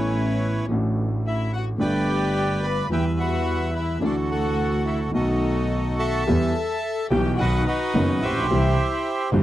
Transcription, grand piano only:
Already playing: A1 A2 E3 B3 C#4 A4
0.68 A1 A2 E3 A3 D4 F#4
1.78 G1 G2 D3 A3 B3 G4
2.90 E2 E3 G3 B3
2.94 E4
4.00 D2 D3 E3 A3 D4
4.04 F#4
5.11 B1 B2 D#3 A3 B3 F#4
6.27 E2 E3 G3 B3 G4
7.11 B1 B2 E3 G3 B3 G4
7.39 B1 B2 D#3 F#3 B3 F#4
7.94 F#1 F#2 D#3 F#3 B3 F#4
8.30 A1
8.37 A#1
8.43 B1
8.50 C2 C3 E3 G3 C4 G4
9.33 G1 G2 E3 G3 C4 G4

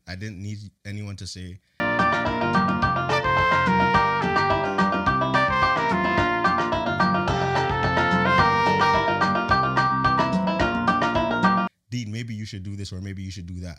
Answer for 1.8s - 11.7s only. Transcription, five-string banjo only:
Already playing: F4
1.99 G4
2.12 F4
2.25 E4
2.41 F4
2.55 G4
2.68 F4
2.82 G4
2.96 F4
3.09 A4
3.37 A4
3.51 F4
3.80 F4
3.94 G4
4.22 A4
4.36 G4
4.50 E4
4.64 F4
4.78 G4
4.92 F4
5.07 G4
5.21 E4
5.34 G4
5.62 G4
5.76 E4
6.05 E4
6.18 F4
6.44 G4
6.58 F4
6.72 E4
6.86 F4
7.00 G4
7.14 F4
7.27 A4
7.41 muted five-string banjo stroke
7.55 A4
7.84 A4
7.97 F4
8.25 F4
8.39 G4
8.66 A4
8.81 G4
8.94 E4
9.08 F4
9.21 G4
9.35 F4
9.51 G4
9.63 F4
9.77 G4
10.04 G4
10.19 E4
10.47 E4
10.60 F4
10.88 G4
11.02 F4
11.15 E4
11.31 A#4
11.44 G4
11.57 F4

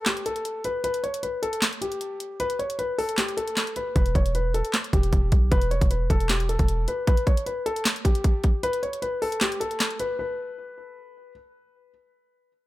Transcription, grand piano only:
0.06 G4
0.26 A4
0.65 B4
0.84 B4
1.04 C#5
1.23 B4
1.43 A4
1.81 G4
2.40 B4
2.59 C#5
2.79 B4
2.98 A4
3.18 G4
3.37 A4
3.76 B4
3.96 B4
4.15 C#5
4.35 B4
4.54 A4
4.93 G4
5.52 B4
5.71 C#5
5.91 B4
6.10 A4
6.30 G4
6.49 A4
6.88 B4
7.07 B4
7.27 C#5
7.46 B4
7.66 A4
8.05 G4
8.63 B4
8.83 C#5
9.02 B4
9.22 A4
9.41 G4
9.60 A4
10.00 B4
10.19 B4

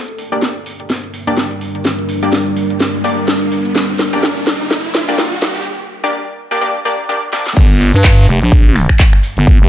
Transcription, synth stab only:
0.32 A#3 D4 G4 D5
1.27 A#3 D4 G4 D5
2.23 A#3 D4 G4 D5
3.04 A#3 D4 G4 D5
4.13 A#3 D4 G4 D5
5.08 A#3 D4 G4 D5
6.04 A#3 D4 G4 D5
6.51 A#3 D4 G4 D5
6.61 A#3 D4 G4 D5
6.85 A#3 D4 G4 D5
7.09 A#3 D4 G4 D5
7.33 A#3 D4 G4 D5

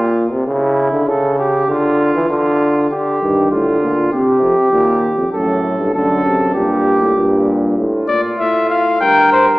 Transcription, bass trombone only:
3.22 G2
3.52 A2
3.82 A#2
4.12 C3
4.41 F2
4.72 D#2
5.18 F2
5.33 F#2
5.79 G2
5.94 F#2
6.55 G2
7.01 A2
7.16 G2
7.78 A2
8.09 A#2
8.39 A2
9.01 G2

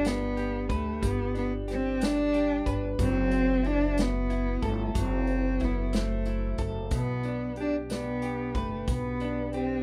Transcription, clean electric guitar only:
Already playing: D3 G3 G4
0.04 D4
0.37 G4
0.69 B4
1.02 G3
1.35 D4
1.68 G4
2.00 D4
2.33 G4
2.66 B4
2.99 F#3
3.31 C4
3.63 E4
4.30 E4
4.62 A4
4.95 F#3
5.61 E4
5.93 C4
6.26 E4
6.59 A4
6.92 B2
7.25 D4
7.57 G4
7.90 D4
8.22 G4
8.55 B4
9.21 D4
9.54 G4

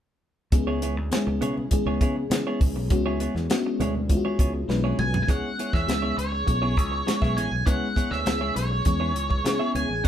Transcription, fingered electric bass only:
0.52 C#2
0.97 D2
1.27 C#2
1.42 C#3
1.86 C#2
2.01 C#3
2.30 C#3
2.61 C#2
2.75 B1
2.90 C#2
3.35 E2
3.80 D2
4.39 C#2
4.68 B1
4.98 B1
5.28 C#2
5.73 E2
5.87 C#2
6.17 C#2
6.48 B1
6.77 C#2
7.22 B1
7.37 A1
7.52 B1
7.67 C#2
8.11 D2
8.26 C#2
8.56 B1
8.86 E2
9.15 C#2
9.45 C#3
9.75 C#2
9.89 A1
10.04 B1

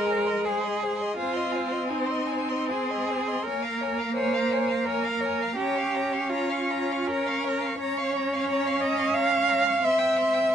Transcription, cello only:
Already playing: A#4
0.45 G#4
1.17 F4
1.90 D#4
2.70 G#4
3.44 A#4
4.15 C5
4.86 A#4
5.56 G4
6.30 F4
7.08 A#4
7.78 C#5
8.80 D#5
9.14 F5
9.84 E5

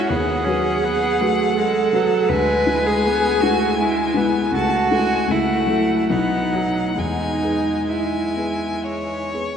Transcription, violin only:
0.10 F#5
2.31 G#5
4.55 A5
4.93 G#5
5.32 F#5
6.11 F#5
6.98 G#5
7.89 G#5
8.86 C#5

